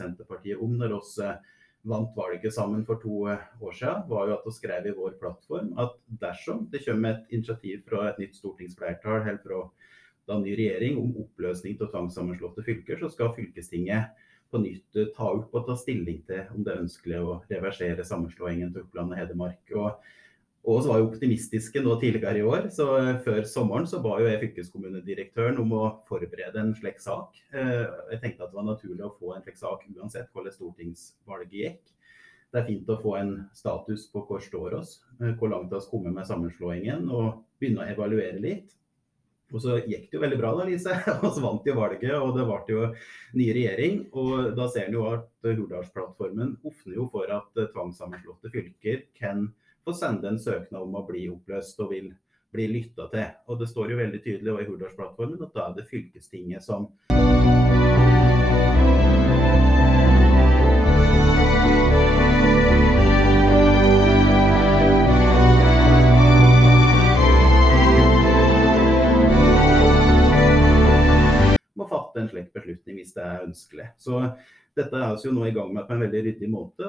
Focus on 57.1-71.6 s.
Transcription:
Already playing: double bass section B1, sub bass B1, trombone section B2 D4, analog synth pad B3 D4 B4 D5, french horn section D4 F#4, violin section F#5, impact
57.18 analog synth bass B3, viola section D4 F#4, violin section D5
57.44 analog synth bass B2, viola section B3 D4, violin section B4 F#5
57.70 analog synth bass B3, viola section D4 F#4, cello section B4, violin section D5
57.97 analog synth bass B2, viola section B3 D4, cello section G4, violin section B4 F#5
58.23 analog synth bass B2, viola section D4 F#4, cello section F#4, violin section D5
58.49 analog synth bass B2, viola section B3 D4, violin section B4 F#5
58.75 sub bass C2, analog synth bass C2, double bass section C2, trombone section C3, analog synth pad A3 C4 E5, french horn section C4 E4, viola section C4 E4, cello section E4, violin section B4 C5 E5
59.01 analog synth bass C2, viola section B3 C4, violin section A4 C5
59.28 analog synth bass C3, cello section C4, viola section C4 E4, violin section B4 C5 A5
59.54 analog synth bass C2, viola section B3 C4, violin section A4 C5
59.80 analog synth bass C3, viola section C4 E4, cello section E4, violin section B4 C5
60.07 analog synth bass C2, viola section B3 C4, cello section F#4, violin section A4 C5
60.33 analog synth bass C2, viola section C4 E4, cello section G4, violin section B4 C5
60.59 analog synth bass C2, viola section B3 C4, violin section A4 C5, cello section A4
60.84 sub bass D1, analog synth bass D2, double bass section D2, trombone section D3 A3, viola section A3 D4, french horn section B3 D4, analog synth pad D4 D5, violin section B4 D5 F#5
61.11 analog synth bass D2, viola section B3 F#4, violin section A4 B4
61.38 analog synth bass D3, viola section A3 D4, violin section B4 D5, cello section B4
61.65 analog synth bass D2, viola section B3 F#4, violin section A4 B4
61.91 analog synth bass D3, viola section A3 D4, cello section A4, violin section B4 D5
62.18 analog synth bass D2, viola section B3 F#4, violin section A4 B4, cello section B4
62.44 analog synth bass D2, viola section A3 D4, violin section B4 D5
62.70 analog synth bass D2, viola section B3 F#4, violin section A4 B4
62.97 double bass section G1, sub bass G1, analog synth bass G2, trombone section G3, viola section G3 D4, analog synth pad B3 G4, violin section G4 D5, cello section G4
63.23 analog synth bass G2, viola section B3 G4, violin section B4 G5
63.49 viola section G3 D4, analog synth bass G3, cello section D4, violin section G4 D5 G5
63.75 analog synth bass G2, viola section B3 G4, violin section B4 G5
64.02 analog synth bass G3, viola section G3 D4, cello section E4, violin section G4 D5
64.29 analog synth bass G2, viola section B3 G4, violin section B4 G5
64.55 analog synth bass G2, viola section G3 D4, violin section G4 D5
64.81 analog synth bass G2, viola section B3 G4, violin section B4 G5
65.07 sub bass B1, double bass section B1, analog synth bass B2, trombone section B2 B3, viola section F#3 D4, french horn section B3 D4, cello section D4, violin section F#4 D5 F#5
65.34 analog synth bass B2, viola section B3 F#4, cello section F#4, violin section B4 F#5
65.60 viola section F#3 D4, analog synth bass B3, cello section E4, violin section F#4 D5
65.86 analog synth bass B2, viola section B3 F#4, violin section B4 F#5
66.12 viola section F#3 D4, analog synth bass B3, cello section D4, violin section F#4 D5 D6
66.39 analog synth bass B2, viola section B3 F#4, violin section B4 F#5
66.65 analog synth bass B2, viola section F#3 D4, violin section F#4 D5, cello section F#4
66.92 analog synth bass B2, viola section B3 F#4, cello section G4, violin section B4 F#5
67.18 analog synth bass C2, double bass section C2, sub bass C2, trombone section C3 A3, analog synth pad C3 A3 E5, viola section C4 E4, french horn section E4, cello section A4, violin section B4 C5 C6
67.44 analog synth bass C2, viola section B3 C4, violin section A4 C5
67.71 analog synth bass C3, viola section C4 E4, cello section G4, violin section B4 C5
67.97 analog synth bass C2, viola section B3 C4, violin section A4 C5, cello section A4
68.23 analog synth bass C3, viola section C4 E4, violin section B4 C5 A5
68.50 analog synth bass C2, viola section B3 C4, violin section A4 C5
68.76 analog synth bass C2, viola section C4 E4, cello section E4, violin section B4 C5
69.03 analog synth bass C2, viola section B3 C4, violin section A4 C5
69.29 sub bass D1, analog synth bass D2, double bass section D2, trombone section D3, viola section A3 D4, french horn section B3 D4, analog synth pad D4 B4 D5, cello section F#4, violin section B4 D5 F#5, riser
69.55 analog synth bass D2, viola section B3 F#4, cello section G4, violin section A4 B4
69.81 analog synth bass D3, viola section A3 D4, cello section A4, violin section B4 D5
70.08 analog synth bass D2, viola section B3 F#4, violin section A4 B4
70.34 analog synth bass D3, viola section A3 D4, cello section B4, violin section B4 D5
70.60 analog synth bass D2, viola section B3 F#4, violin section A4 B4, cello section A4
70.86 analog synth bass D2, viola section A3 D4, cello section F#4, violin section B4 D5 A5
71.13 analog synth bass D2, viola section B3 F#4, violin section A4 B4
71.39 sub bass G1, double bass section G1, analog synth bass G2, analog synth pad G3, viola section G3 D4, trombone section G3, cello section G4, violin section B4 D5 G5

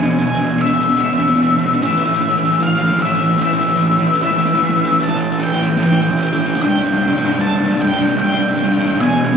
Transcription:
Already playing: lead electric guitar G#5
0.03 overdriven electric guitar E2 B2
0.11 overdriven electric guitar E2 B2
0.18 overdriven electric guitar E2 B2
0.23 overdriven electric guitar E2, lead electric guitar G#5
0.27 overdriven electric guitar B2
0.33 overdriven electric guitar E2 B2
0.42 overdriven electric guitar E2 B2
0.49 overdriven electric guitar E2 B2
0.57 overdriven electric guitar E2 B2
0.61 lead electric guitar E5
0.65 overdriven electric guitar E2 B2
0.73 overdriven electric guitar E2 B2
0.80 overdriven electric guitar E2 B2
0.88 overdriven electric guitar E2 B2
0.97 overdriven electric guitar E2 B2
1.01 overdriven electric guitar E2, lead electric guitar E5
1.05 overdriven electric guitar B2
1.11 overdriven electric guitar E2 B2
1.19 overdriven electric guitar E2 B2
1.27 overdriven electric guitar E2 B2
1.34 overdriven electric guitar E2 B2
1.42 overdriven electric guitar E2 B2
1.50 overdriven electric guitar E2 B2
1.57 overdriven electric guitar E2 B2
1.66 overdriven electric guitar E2 B2
1.73 overdriven electric guitar E2 B2
1.82 overdriven electric guitar A2 E3, lead electric guitar E5
1.89 overdriven electric guitar A2 E3
1.97 overdriven electric guitar A2 E3
2.04 overdriven electric guitar A2 E3
2.12 overdriven electric guitar A2 E3
2.20 overdriven electric guitar A2 E3
2.29 overdriven electric guitar A2 E3
2.36 overdriven electric guitar A2 E3
2.43 overdriven electric guitar A2 E3
2.51 overdriven electric guitar A2 E3
2.59 overdriven electric guitar A2 E3, lead electric guitar F5
2.67 overdriven electric guitar A2 E3
2.74 overdriven electric guitar A2 E3
2.81 overdriven electric guitar A2 E3
2.89 overdriven electric guitar A2 E3
2.98 overdriven electric guitar A2 E3
3.02 overdriven electric guitar A2 E3, lead electric guitar E5
3.13 overdriven electric guitar A2 E3
3.20 overdriven electric guitar A2 E3
3.29 overdriven electric guitar A2 E3
3.36 overdriven electric guitar A2 E3
3.42 overdriven electric guitar A2 E3, lead electric guitar E5
3.52 overdriven electric guitar A2 E3
3.60 overdriven electric guitar A2 E3
3.67 overdriven electric guitar A2 E3
3.74 overdriven electric guitar A2 E3
3.83 overdriven electric guitar A2 E3
3.90 overdriven electric guitar A2 E3
3.98 overdriven electric guitar A2 E3
4.06 overdriven electric guitar A2 E3
4.13 overdriven electric guitar A2 E3
4.22 overdriven electric guitar A2 E3, lead electric guitar E5
4.30 overdriven electric guitar A2 E3
4.37 overdriven electric guitar A2 E3
4.45 overdriven electric guitar A2 E3
4.52 overdriven electric guitar A2 E3
4.61 overdriven electric guitar A2 E3
4.69 overdriven electric guitar A2 E3
4.76 overdriven electric guitar A2 E3
4.84 overdriven electric guitar A2 E3
4.92 overdriven electric guitar A2 E3
5.00 overdriven electric guitar A2 E3, lead electric guitar A5
5.08 overdriven electric guitar A2 E3
5.14 overdriven electric guitar A2 E3
5.24 overdriven electric guitar A2 E3
5.30 overdriven electric guitar A2 E3
5.38 overdriven electric guitar A2 E3
5.43 overdriven electric guitar A2 E3, lead electric guitar G5
5.53 overdriven electric guitar A2 E3
5.61 overdriven electric guitar A2 E3
5.68 overdriven electric guitar A2 E3
5.76 overdriven electric guitar A2 E3
5.83 overdriven electric guitar A2 E3, lead electric guitar G5
5.91 overdriven electric guitar A2 E3
6.00 overdriven electric guitar A2 E3
6.08 overdriven electric guitar A2 E3
6.16 overdriven electric guitar A2 E3
6.23 overdriven electric guitar A2 E3
6.30 overdriven electric guitar A2 E3
6.38 overdriven electric guitar A2 E3
6.46 overdriven electric guitar A2 E3
6.55 overdriven electric guitar A2 E3
6.60 overdriven electric guitar C2 G2, lead electric guitar G5
6.68 overdriven electric guitar C2 G2
6.75 overdriven electric guitar C2 G2
6.83 overdriven electric guitar C2 G2
6.91 overdriven electric guitar C2 G2
6.99 overdriven electric guitar C2 G2
7.07 overdriven electric guitar C2 G2
7.15 overdriven electric guitar C2 G2
7.22 overdriven electric guitar C2 G2
7.31 overdriven electric guitar C2 G2
7.38 overdriven electric guitar C2 G2, lead electric guitar A5
7.46 overdriven electric guitar C2 G2
7.53 overdriven electric guitar C2 G2
7.61 overdriven electric guitar C2 G2
7.69 overdriven electric guitar C2 G2
7.77 overdriven electric guitar C2 G2
7.82 overdriven electric guitar C2 G2, lead electric guitar G5
7.92 overdriven electric guitar C2 G2
7.99 overdriven electric guitar C2 G2
8.08 overdriven electric guitar C2 G2
8.16 overdriven electric guitar C2 G2, lead electric guitar G5
8.23 overdriven electric guitar C2 G2
8.31 overdriven electric guitar C2 G2
8.38 overdriven electric guitar C2 G2
8.47 overdriven electric guitar C2 G2
8.55 overdriven electric guitar C2 G2
8.63 overdriven electric guitar C2 G2
8.70 overdriven electric guitar C2 G2
8.78 overdriven electric guitar C2 G2
8.85 overdriven electric guitar C2 G2
8.93 overdriven electric guitar C2 G2
9.00 overdriven electric guitar E2 B2, lead electric guitar G#5
9.09 overdriven electric guitar E2 B2
9.16 overdriven electric guitar E2 B2
9.23 overdriven electric guitar E2 B2
9.32 overdriven electric guitar E2 B2

